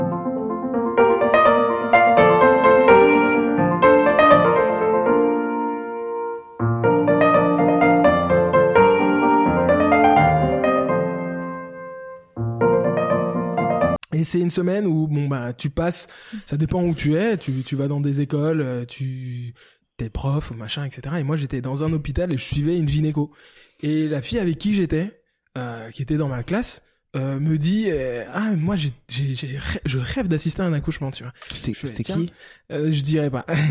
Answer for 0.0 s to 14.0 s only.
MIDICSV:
0, 0, Header, 1, 2, 480
1, 0, Start_track
1, 0, Key_signature, -2, "major"
1, 0, Tempo, 495050
1, 704, Time_signature, 6, 3, 24, 8
1, 1176, Tempo, 476948
1, 4056, Tempo, 503778
1, 6936, Tempo, 473934
1, 10296, Tempo, 486224
1, 13798, End_track
2, 0, Start_track
2, 0, Title_t, "Grand piano"
2, 0, Program_c, 0, 0
2, 0, Note_on_c, 0, 53, 51
2, 0, Note_on_c, 0, 69, 58
2, 99, Note_off_c, 0, 53, 0
2, 112, Note_on_c, 0, 65, 40
2, 232, Note_off_c, 0, 65, 0
2, 241, Note_on_c, 0, 60, 46
2, 351, Note_on_c, 0, 57, 38
2, 357, Note_off_c, 0, 60, 0
2, 436, Note_off_c, 0, 69, 0
2, 474, Note_off_c, 0, 57, 0
2, 481, Note_on_c, 0, 65, 46
2, 599, Note_off_c, 0, 65, 0
2, 604, Note_on_c, 0, 60, 43
2, 714, Note_off_c, 0, 60, 0
2, 714, Note_on_c, 0, 58, 60
2, 825, Note_off_c, 0, 58, 0
2, 827, Note_on_c, 0, 65, 47
2, 945, Note_on_c, 0, 70, 86
2, 949, Note_off_c, 0, 65, 0
2, 950, Note_on_c, 0, 58, 47
2, 960, Note_on_c, 0, 67, 65
2, 1060, Note_on_c, 0, 65, 52
2, 1069, Note_off_c, 0, 58, 0
2, 1085, Note_off_c, 0, 70, 0
2, 1169, Note_off_c, 0, 67, 0
2, 1174, Note_on_c, 0, 74, 87
2, 1183, Note_off_c, 0, 65, 0
2, 1183, Note_on_c, 0, 58, 50
2, 1295, Note_off_c, 0, 74, 0
2, 1298, Note_on_c, 0, 65, 49
2, 1302, Note_on_c, 0, 75, 98
2, 1306, Note_off_c, 0, 58, 0
2, 1418, Note_on_c, 0, 74, 106
2, 1419, Note_off_c, 0, 75, 0
2, 1421, Note_on_c, 0, 58, 58
2, 1423, Note_off_c, 0, 65, 0
2, 1430, Note_on_c, 0, 70, 70
2, 1525, Note_off_c, 0, 58, 0
2, 1540, Note_on_c, 0, 58, 50
2, 1660, Note_on_c, 0, 65, 51
2, 1665, Note_off_c, 0, 58, 0
2, 1778, Note_on_c, 0, 58, 48
2, 1785, Note_off_c, 0, 65, 0
2, 1872, Note_off_c, 0, 70, 0
2, 1894, Note_off_c, 0, 74, 0
2, 1900, Note_on_c, 0, 77, 107
2, 1905, Note_off_c, 0, 58, 0
2, 1908, Note_on_c, 0, 65, 57
2, 1909, Note_on_c, 0, 74, 79
2, 2030, Note_off_c, 0, 65, 0
2, 2033, Note_on_c, 0, 58, 53
2, 2044, Note_off_c, 0, 77, 0
2, 2125, Note_off_c, 0, 74, 0
2, 2140, Note_on_c, 0, 74, 115
2, 2146, Note_on_c, 0, 53, 71
2, 2147, Note_off_c, 0, 58, 0
2, 2149, Note_on_c, 0, 69, 95
2, 2259, Note_off_c, 0, 53, 0
2, 2263, Note_on_c, 0, 65, 56
2, 2283, Note_off_c, 0, 74, 0
2, 2367, Note_off_c, 0, 69, 0
2, 2379, Note_on_c, 0, 72, 98
2, 2387, Note_off_c, 0, 65, 0
2, 2387, Note_on_c, 0, 60, 63
2, 2394, Note_on_c, 0, 69, 72
2, 2501, Note_on_c, 0, 57, 57
2, 2508, Note_off_c, 0, 60, 0
2, 2594, Note_off_c, 0, 72, 0
2, 2607, Note_off_c, 0, 69, 0
2, 2609, Note_on_c, 0, 72, 108
2, 2616, Note_on_c, 0, 65, 61
2, 2622, Note_on_c, 0, 69, 79
2, 2625, Note_off_c, 0, 57, 0
2, 2742, Note_on_c, 0, 60, 56
2, 2743, Note_off_c, 0, 65, 0
2, 2829, Note_off_c, 0, 72, 0
2, 2843, Note_off_c, 0, 69, 0
2, 2853, Note_on_c, 0, 70, 108
2, 2860, Note_off_c, 0, 60, 0
2, 2864, Note_on_c, 0, 55, 78
2, 2866, Note_on_c, 0, 67, 77
2, 2978, Note_off_c, 0, 55, 0
2, 2985, Note_on_c, 0, 62, 68
2, 3096, Note_on_c, 0, 58, 59
2, 3108, Note_off_c, 0, 62, 0
2, 3214, Note_on_c, 0, 62, 53
2, 3223, Note_off_c, 0, 58, 0
2, 3284, Note_off_c, 0, 70, 0
2, 3322, Note_on_c, 0, 58, 62
2, 3341, Note_off_c, 0, 62, 0
2, 3451, Note_on_c, 0, 62, 53
2, 3454, Note_off_c, 0, 58, 0
2, 3537, Note_off_c, 0, 67, 0
2, 3555, Note_on_c, 0, 53, 78
2, 3571, Note_off_c, 0, 62, 0
2, 3679, Note_off_c, 0, 53, 0
2, 3687, Note_on_c, 0, 65, 58
2, 3803, Note_on_c, 0, 72, 113
2, 3808, Note_on_c, 0, 62, 60
2, 3813, Note_on_c, 0, 69, 85
2, 3816, Note_off_c, 0, 65, 0
2, 3929, Note_on_c, 0, 57, 51
2, 3937, Note_off_c, 0, 62, 0
2, 4040, Note_off_c, 0, 69, 0
2, 4043, Note_on_c, 0, 74, 94
2, 4047, Note_on_c, 0, 65, 54
2, 4052, Note_off_c, 0, 72, 0
2, 4060, Note_off_c, 0, 57, 0
2, 4163, Note_on_c, 0, 75, 105
2, 4164, Note_on_c, 0, 62, 52
2, 4168, Note_off_c, 0, 74, 0
2, 4176, Note_off_c, 0, 65, 0
2, 4276, Note_on_c, 0, 74, 112
2, 4285, Note_on_c, 0, 53, 74
2, 4288, Note_off_c, 0, 75, 0
2, 4289, Note_off_c, 0, 62, 0
2, 4405, Note_off_c, 0, 74, 0
2, 4406, Note_off_c, 0, 53, 0
2, 4408, Note_on_c, 0, 70, 73
2, 4417, Note_on_c, 0, 65, 56
2, 4517, Note_on_c, 0, 72, 85
2, 4525, Note_on_c, 0, 57, 49
2, 4532, Note_off_c, 0, 70, 0
2, 4532, Note_on_c, 0, 69, 67
2, 4542, Note_off_c, 0, 65, 0
2, 4641, Note_on_c, 0, 65, 44
2, 4656, Note_off_c, 0, 57, 0
2, 4743, Note_off_c, 0, 69, 0
2, 4757, Note_on_c, 0, 69, 70
2, 4765, Note_on_c, 0, 57, 45
2, 4767, Note_off_c, 0, 72, 0
2, 4775, Note_off_c, 0, 65, 0
2, 4868, Note_on_c, 0, 72, 61
2, 4876, Note_on_c, 0, 65, 42
2, 4888, Note_off_c, 0, 69, 0
2, 4898, Note_off_c, 0, 57, 0
2, 4993, Note_off_c, 0, 65, 0
2, 4995, Note_on_c, 0, 70, 74
2, 5001, Note_on_c, 0, 58, 51
2, 5002, Note_on_c, 0, 62, 45
2, 5004, Note_off_c, 0, 72, 0
2, 5007, Note_on_c, 0, 65, 57
2, 5517, Note_off_c, 0, 58, 0
2, 5592, Note_off_c, 0, 62, 0
2, 6185, Note_off_c, 0, 65, 0
2, 6216, Note_off_c, 0, 70, 0
2, 6457, Note_on_c, 0, 46, 62
2, 6687, Note_on_c, 0, 70, 77
2, 6690, Note_off_c, 0, 46, 0
2, 6694, Note_on_c, 0, 53, 46
2, 6697, Note_on_c, 0, 62, 48
2, 6832, Note_off_c, 0, 70, 0
2, 6866, Note_off_c, 0, 53, 0
2, 6867, Note_off_c, 0, 62, 0
2, 6915, Note_on_c, 0, 74, 81
2, 6926, Note_on_c, 0, 53, 45
2, 6928, Note_on_c, 0, 62, 41
2, 6933, Note_on_c, 0, 70, 51
2, 7048, Note_off_c, 0, 74, 0
2, 7050, Note_on_c, 0, 75, 93
2, 7106, Note_off_c, 0, 53, 0
2, 7108, Note_off_c, 0, 62, 0
2, 7110, Note_off_c, 0, 70, 0
2, 7177, Note_off_c, 0, 75, 0
2, 7183, Note_on_c, 0, 74, 90
2, 7187, Note_on_c, 0, 53, 50
2, 7189, Note_on_c, 0, 62, 48
2, 7198, Note_on_c, 0, 70, 51
2, 7361, Note_off_c, 0, 53, 0
2, 7362, Note_off_c, 0, 62, 0
2, 7368, Note_off_c, 0, 70, 0
2, 7402, Note_off_c, 0, 74, 0
2, 7428, Note_on_c, 0, 77, 66
2, 7432, Note_on_c, 0, 62, 49
2, 7434, Note_on_c, 0, 53, 49
2, 7442, Note_on_c, 0, 70, 51
2, 7529, Note_on_c, 0, 75, 61
2, 7549, Note_off_c, 0, 77, 0
2, 7605, Note_off_c, 0, 62, 0
2, 7606, Note_off_c, 0, 53, 0
2, 7611, Note_off_c, 0, 70, 0
2, 7659, Note_on_c, 0, 77, 89
2, 7660, Note_off_c, 0, 75, 0
2, 7660, Note_on_c, 0, 53, 48
2, 7664, Note_on_c, 0, 62, 50
2, 7668, Note_on_c, 0, 70, 53
2, 7807, Note_off_c, 0, 77, 0
2, 7837, Note_off_c, 0, 53, 0
2, 7839, Note_off_c, 0, 62, 0
2, 7842, Note_off_c, 0, 70, 0
2, 7894, Note_on_c, 0, 74, 108
2, 7901, Note_on_c, 0, 41, 61
2, 8139, Note_off_c, 0, 41, 0
2, 8143, Note_off_c, 0, 74, 0
2, 8150, Note_on_c, 0, 72, 80
2, 8153, Note_on_c, 0, 53, 50
2, 8158, Note_on_c, 0, 65, 54
2, 8163, Note_on_c, 0, 69, 54
2, 8294, Note_off_c, 0, 72, 0
2, 8325, Note_off_c, 0, 53, 0
2, 8328, Note_off_c, 0, 65, 0
2, 8332, Note_off_c, 0, 69, 0
2, 8389, Note_on_c, 0, 53, 51
2, 8390, Note_on_c, 0, 72, 91
2, 8395, Note_on_c, 0, 65, 51
2, 8400, Note_on_c, 0, 69, 58
2, 8560, Note_off_c, 0, 53, 0
2, 8564, Note_off_c, 0, 65, 0
2, 8567, Note_off_c, 0, 69, 0
2, 8615, Note_on_c, 0, 70, 99
2, 8624, Note_on_c, 0, 43, 70
2, 8627, Note_off_c, 0, 72, 0
2, 8852, Note_off_c, 0, 43, 0
2, 8854, Note_on_c, 0, 58, 48
2, 8855, Note_on_c, 0, 62, 50
2, 8864, Note_on_c, 0, 67, 56
2, 9025, Note_off_c, 0, 58, 0
2, 9026, Note_off_c, 0, 62, 0
2, 9031, Note_off_c, 0, 67, 0
2, 9083, Note_on_c, 0, 58, 49
2, 9086, Note_on_c, 0, 62, 50
2, 9092, Note_on_c, 0, 67, 51
2, 9258, Note_off_c, 0, 58, 0
2, 9260, Note_off_c, 0, 62, 0
2, 9263, Note_off_c, 0, 67, 0
2, 9327, Note_on_c, 0, 41, 69
2, 9434, Note_on_c, 0, 72, 60
2, 9444, Note_off_c, 0, 70, 0
2, 9559, Note_on_c, 0, 74, 92
2, 9560, Note_off_c, 0, 41, 0
2, 9560, Note_on_c, 0, 57, 48
2, 9561, Note_off_c, 0, 72, 0
2, 9570, Note_on_c, 0, 62, 47
2, 9570, Note_on_c, 0, 69, 48
2, 9674, Note_on_c, 0, 75, 70
2, 9683, Note_off_c, 0, 74, 0
2, 9736, Note_off_c, 0, 57, 0
2, 9742, Note_off_c, 0, 62, 0
2, 9742, Note_off_c, 0, 69, 0
2, 9792, Note_on_c, 0, 77, 90
2, 9801, Note_off_c, 0, 75, 0
2, 9801, Note_on_c, 0, 57, 43
2, 9802, Note_on_c, 0, 62, 46
2, 9805, Note_on_c, 0, 69, 51
2, 9916, Note_on_c, 0, 79, 91
2, 9921, Note_off_c, 0, 77, 0
2, 9978, Note_off_c, 0, 57, 0
2, 9979, Note_off_c, 0, 62, 0
2, 9981, Note_off_c, 0, 69, 0
2, 10041, Note_on_c, 0, 39, 65
2, 10041, Note_on_c, 0, 77, 91
2, 10044, Note_off_c, 0, 79, 0
2, 10283, Note_off_c, 0, 39, 0
2, 10292, Note_on_c, 0, 55, 43
2, 10295, Note_on_c, 0, 60, 40
2, 10298, Note_on_c, 0, 72, 49
2, 10374, Note_off_c, 0, 77, 0
2, 10400, Note_on_c, 0, 74, 61
2, 10466, Note_off_c, 0, 55, 0
2, 10467, Note_off_c, 0, 60, 0
2, 10469, Note_off_c, 0, 72, 0
2, 10516, Note_on_c, 0, 75, 75
2, 10520, Note_on_c, 0, 55, 38
2, 10525, Note_on_c, 0, 60, 39
2, 10527, Note_off_c, 0, 74, 0
2, 10527, Note_on_c, 0, 72, 47
2, 10635, Note_on_c, 0, 74, 58
2, 10645, Note_off_c, 0, 75, 0
2, 10698, Note_off_c, 0, 55, 0
2, 10701, Note_off_c, 0, 60, 0
2, 10703, Note_off_c, 0, 72, 0
2, 10761, Note_on_c, 0, 60, 41
2, 10761, Note_on_c, 0, 72, 69
2, 10765, Note_off_c, 0, 74, 0
2, 10765, Note_on_c, 0, 53, 50
2, 10765, Note_on_c, 0, 69, 39
2, 11272, Note_off_c, 0, 53, 0
2, 11343, Note_off_c, 0, 60, 0
2, 11345, Note_off_c, 0, 69, 0
2, 11968, Note_off_c, 0, 72, 0
2, 12221, Note_on_c, 0, 46, 45
2, 12453, Note_off_c, 0, 46, 0
2, 12463, Note_on_c, 0, 70, 69
2, 12468, Note_on_c, 0, 53, 42
2, 12469, Note_on_c, 0, 58, 39
2, 12471, Note_on_c, 0, 65, 42
2, 12576, Note_on_c, 0, 72, 52
2, 12582, Note_off_c, 0, 70, 0
2, 12639, Note_off_c, 0, 53, 0
2, 12640, Note_off_c, 0, 58, 0
2, 12641, Note_off_c, 0, 65, 0
2, 12693, Note_on_c, 0, 74, 70
2, 12697, Note_on_c, 0, 53, 39
2, 12699, Note_off_c, 0, 72, 0
2, 12702, Note_on_c, 0, 58, 35
2, 12707, Note_on_c, 0, 65, 38
2, 12818, Note_off_c, 0, 74, 0
2, 12819, Note_on_c, 0, 75, 70
2, 12873, Note_off_c, 0, 53, 0
2, 12876, Note_off_c, 0, 58, 0
2, 12879, Note_off_c, 0, 65, 0
2, 12941, Note_off_c, 0, 75, 0
2, 12946, Note_on_c, 0, 74, 74
2, 12953, Note_on_c, 0, 53, 40
2, 12955, Note_on_c, 0, 58, 40
2, 12959, Note_on_c, 0, 65, 42
2, 13123, Note_off_c, 0, 53, 0
2, 13124, Note_off_c, 0, 58, 0
2, 13126, Note_off_c, 0, 65, 0
2, 13187, Note_on_c, 0, 53, 37
2, 13191, Note_on_c, 0, 58, 38
2, 13195, Note_on_c, 0, 65, 43
2, 13357, Note_off_c, 0, 53, 0
2, 13360, Note_off_c, 0, 58, 0
2, 13362, Note_off_c, 0, 65, 0
2, 13384, Note_off_c, 0, 74, 0
2, 13415, Note_on_c, 0, 77, 73
2, 13417, Note_on_c, 0, 53, 39
2, 13424, Note_on_c, 0, 58, 39
2, 13426, Note_on_c, 0, 65, 41
2, 13537, Note_off_c, 0, 77, 0
2, 13540, Note_on_c, 0, 75, 57
2, 13590, Note_off_c, 0, 53, 0
2, 13594, Note_off_c, 0, 58, 0
2, 13595, Note_off_c, 0, 65, 0
2, 13650, Note_on_c, 0, 74, 89
2, 13656, Note_on_c, 0, 41, 51
2, 13659, Note_off_c, 0, 75, 0
2, 13798, Note_off_c, 0, 41, 0
2, 13798, Note_off_c, 0, 74, 0
2, 13798, End_track
0, 0, End_of_file